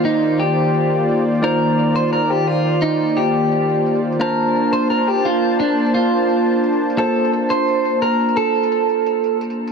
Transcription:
<<
  \new Staff \with { instrumentName = "Clean electric guitar" } { \time 4/4 \key bes \major \tempo 4 = 173 ees'4 g'2~ g'8 r8 | bes'4. c''8 bes'8 g'8 f'4 | ees'4 g'2~ g'8 r8 | bes'4. c''8 bes'8 g'8 f'4 |
d'4 f'2~ f'8 r8 | a'4 r8 c''4. bes'4 | a'2. r4 | }
  \new Staff \with { instrumentName = "Analog synth pad" } { \time 4/4 \key bes \major <ees bes f' c'' d''>1~ | <ees bes f' c'' d''>1~ | <ees bes f' c'' d''>1 | <bes d' c'' a''>1~ |
<bes d' c'' a''>1~ | <bes d' c'' a''>1~ | <bes d' c'' a''>1 | }
  \new Staff \with { instrumentName = "Tine electric piano" } { \time 4/4 \key bes \major <bes ees' f' c'' d''>1 | <bes ees' f' c'' d''>1~ | <bes ees' f' c'' d''>1 | <bes d' f' c'' a''>1~ |
<bes d' f' c'' a''>1 | <bes d' f' c'' a''>1~ | <bes d' f' c'' a''>1 | }
  \new DrumStaff \with { instrumentName = "Drums" } \drummode { \time 4/4 tamb8 tamb16 tamb16 tamb4 tamb8 tamb8 tamb16 tamb8 tamb16 | tamb8 tamb16 tamb16 tamb4 tamb8 tamb8 tamb16 tamb8 tamb16 | tamb8 tamb16 tamb16 tamb4 tamb8 tamb8 tamb16 tamb8 tamb16 | tamb8 tamb16 tamb16 tamb4 tamb8 tamb8 tamb16 tamb8 tamb16 |
tamb8 tamb16 tamb16 tamb4 tamb8 tamb8 tamb16 tamb8 tamb16 | tamb8 tamb16 tamb16 tamb4 tamb8 tamb8 tamb16 tamb8 tamb16 | tamb8 tamb16 tamb16 tamb8 tamb8 tamb8 tamb8 tamb16 tamb8 tamb16 | }
>>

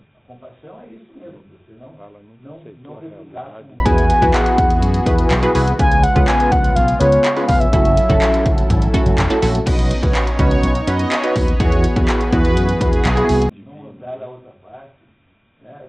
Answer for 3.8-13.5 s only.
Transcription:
<<
  \new Staff \with { instrumentName = "Soft synth lead" } { \time 4/4 \key e \major \tempo 4 = 124 gis''4 fis''4. r4. | gis''8 fis''8 gis''8 fis''8 eis''8 cis''4 eis''16 e''16~ | e''2. r4 | r1 |
r1 | }
  \new Staff \with { instrumentName = "Supersaw synth" } { \time 4/4 \key e \major r1 | r1 | r1 | dis''16 r8 cis''16 r8 cis''8 r8 dis''8 cis''16 r16 b'16 r16 |
cis''16 r8 b'16 r8 b'8 r8 gis'8. r8. | }
  \new Staff \with { instrumentName = "Analog polysynth" } { \time 4/4 \key e \major <b e' fis' gis' b'>8 r16 <b e' fis' gis' b'>4~ <b e' fis' gis' b'>16 r8 <b e' fis' gis' b'>8 r16 <b e' fis' gis' b'>16 <b e' fis' gis' b'>16 r16 | <b cis' eis' gis' b'>8 r16 <b cis' eis' gis' b'>4~ <b cis' eis' gis' b'>16 r8 <b cis' eis' gis' b'>8 r16 <b cis' eis' gis' b'>16 <b cis' eis' gis' b'>16 r16 | <a cis' e' fis' a'>8 r16 <a cis' e' fis' a'>4~ <a cis' e' fis' a'>16 r8 <a cis' e' fis' a'>8 r16 <a cis' e' fis' a'>16 <a cis' e' fis' a'>16 r16 | <cis' dis' fis' b'>8 r16 <cis' dis' fis' b'>8 r16 <cis' dis' fis' b'>8. r16 <cis' dis' fis' b'>8 r16 <cis' dis' fis' b'>8 r16 |
<b e' fis' gis'>8 r16 <b e' fis' gis'>8 r16 <b e' fis' b'>8. r16 <b e' fis' b'>8 r16 <b e' fis' gis'>8 r16 | }
  \new Staff \with { instrumentName = "Analog synth pad" } { \time 4/4 \key e \major << { <e fis' gis'>1 | <cis eis'>1 | <fis e' a'>1 | <cis' dis'>1 |
<e fis' gis'>1 | } \\ { b1 | gis1 | cis'1 | b1~ |
b1 | } >> }
  \new Staff \with { instrumentName = "Slap bass" } { \clef bass \time 4/4 \key e \major e,8. e,16 r8 e,8 fis,8 e,8 b,,8 c,8 | cis,8. cis,16 r8 cis,8 b,,8 cis,8 r8 eis,,8 | fis,,8. fis,,16 r8 fis,,8 gis,,8 r16 fis,,16 e,,16 r16 ais,,8 | b,,8. cis,16 r8 cis,8 b,,8 fis,8 r8 dis,8 |
e,8. e,16 r8 e,8 fis,8 e,8 b,,8 c,8 | }
  \new DrumStaff \with { instrumentName = "Drums" } \drummode { \time 4/4 <hh bd>16 hh16 hh16 <hh bd>16 <hc hh>16 hh16 <hh bd>16 hh16 hh16 hh16 <hh bd>16 hh16 <hc hh>16 hh16 hho16 hh16 | <hh bd>16 hh16 hh16 <hh bd>16 <hc hh>16 hh16 <hh bd>16 hh16 hh16 hh16 hh16 hh16 <hc hh>16 hh16 <hho bd>16 hh16 | <hh bd>16 hh16 hh16 <hh bd>16 <hc hh>16 hh16 <hh bd>16 hh16 <hh bd>16 hh16 <hh bd>16 hh16 <hc hh>16 hh16 hho16 hh16 | <cymc hh bd>16 hh16 hh16 <hh bd>16 <hc hh>16 hh16 <hh bd>16 hh16 hh16 hh16 hh16 hh16 <hc hh>16 hh16 <hho bd>16 hh16 |
<hh bd>16 hh16 hh16 <hh bd>16 <hc hh>16 hh16 <hh bd>16 hh16 hh16 hh16 <hh bd>16 hh16 <hc hh>16 hh16 hho16 hh16 | }
>>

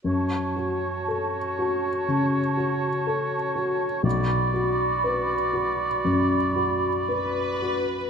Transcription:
<<
  \new Staff \with { instrumentName = "Flute section" } { \time 4/4 \key fis \minor \tempo 4 = 60 a''1 | b''2.~ b''8 r8 | }
  \new Staff \with { instrumentName = "Oboe" } { \time 4/4 \key fis \minor cis''1 | d''2.~ d''8 r8 | }
  \new Staff \with { instrumentName = "Violin section" } { \time 4/4 \key fis \minor r1 | r2. b'4 | }
  \new Staff \with { instrumentName = "Clarinet" } { \time 4/4 \key fis \minor fis'1 | fis'2.~ fis'8 r8 | }
  \new Staff \with { instrumentName = "Grand piano" } { \time 4/4 \key fis \minor fis,8 fis'8 a'8 fis'8 cis8 fis'8 a'8 fis'8 | b,,8 fis'8 b'8 fis'8 fis,8 fis'8 b'8 fis'8 | }
>>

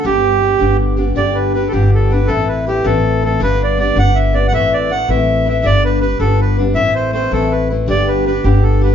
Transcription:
<<
  \new Staff \with { instrumentName = "Accordion" } { \time 6/8 \key g \major \tempo 4. = 107 g'2 r4 | d''8 b'8 b'16. a'32 g'8 a'8 b'8 | a'8 b'8 g'8 a'4 a'8 | b'8 d''8 d''8 fis''8 e''8 d''16. fis''32 |
e''8 d''8 fis''8 e''4 e''8 | d''8 b'8 b'8 a'8 b'8 r8 | e''8 c''8 c''8 a'8 b'8 r8 | d''8 b'8 b'8 g'8 a'8 b'8 | }
  \new Staff \with { instrumentName = "Steel-string acoustic guitar" } { \time 6/8 \key g \major <g, d g b d' g'>4 <d' g'>8 <g, d g b d' g'>4 <g b d' g'>8 | <g, d g b d' g'>4 <g b d' g'>8 <g, d g b d' g'>4 <g b d' g'>8 | <a, e a c' e' b'>4 <a c' e' b'>8 <a, e a c' e' b'>4 <a c' e' b'>8 | <g, d g b d' b'>4 <g b d' b'>8 <g, d g b d' b'>4 <g b d' b'>8 |
<a, e a c' e' b'>4 <a c' e' b'>8 <a, e a c' e' b'>4 <a c' e' b'>8 | <g, d g b d' b'>4 <g b d' b'>8 <g, d g b d' b'>4 <g b d' b'>8 | <a, e a c' e' b'>4 <a c' e' b'>8 <a, e a c' e' b'>4 <a c' e' b'>8 | <g, d g b d' g'>4 <g b d' g'>8 <g, d g b d' g'>4 <g b d' g'>8 | }
  \new Staff \with { instrumentName = "Upright bass" } { \clef bass \time 6/8 \key g \major g,,4. g,,4. | g,,4. g,,4. | a,,4. a,,4. | g,,4. g,,4. |
a,,4. a,,4. | g,,4. g,,4. | a,,4. a,,4. | g,,4. g,,4. | }
>>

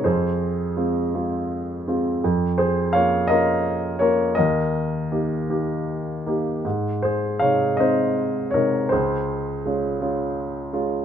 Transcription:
\new Staff \with { instrumentName = "Grand piano" } { \time 6/8 \key aes \major \tempo 4. = 55 << { <aes' c''>2~ <aes' c''>8 r8 | r8 <aes' c''>8 <des'' f''>8 <bes' ees''>4 <bes' des''>8 | <bes' ees''>2~ <bes' ees''>8 r8 | r8 <aes' c''>8 <des'' f''>8 <c'' ees''>4 <bes' des''>8 |
<aes' c''>2~ <aes' c''>8 r8 | } \\ { f,4 <aes c' f'>8 <aes c' f'>4 <aes c' f'>8 | f,4 <bes des' f'>8 <bes des' f'>4 <bes des' f'>8 | ees,4 <bes ees' g'>8 <bes ees' g'>4 <bes ees' g'>8 | aes,4 <c aes ees'>8 <aes c' ees'>4 <c aes ees'>8 |
des,4 <aes des' f'>8 <aes des' f'>4 <aes des' f'>8 | } >> }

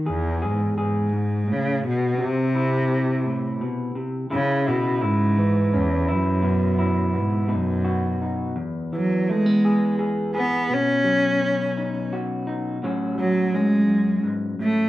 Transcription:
<<
  \new Staff \with { instrumentName = "Clean electric guitar" } { \time 6/8 \key e \major \tempo 4. = 56 << { gis'8 gis'8 gis'2 | c'8 e'2~ e'8 | e'8 e'8 e'4 cis'8 e'8 | b8 e'8 b8 dis'8 fis'8 dis'8 |
r4 a16 b16 gis'8 gis'8 gis'8 | r4 cis'8 dis'8 fis'8 dis'8 | <fis cis' fis'>4 cis'2 | } \\ { e,4. gis,8 a,8 b,8 | c4. a,8 b,8 c8 | cis4. e4. | b,4. b,4. |
e,8 e2~ e8 | b,8 fis2~ fis8 | a,8 fis4 fis,8 gis,8 a,8 | } >> }
  \new Staff \with { instrumentName = "Cello" } { \clef bass \time 6/8 \key e \major e,8 gis,8 gis,4 cis8 b,8 | c2 r4 | cis8 b,8 gis,4 e,8 fis,8~ | fis,4 gis,8 fis,4 r8 |
r8 fis8 gis4 r8 b8 | cis'2 r4 | r8 fis8 gis4 r8 a8 | }
>>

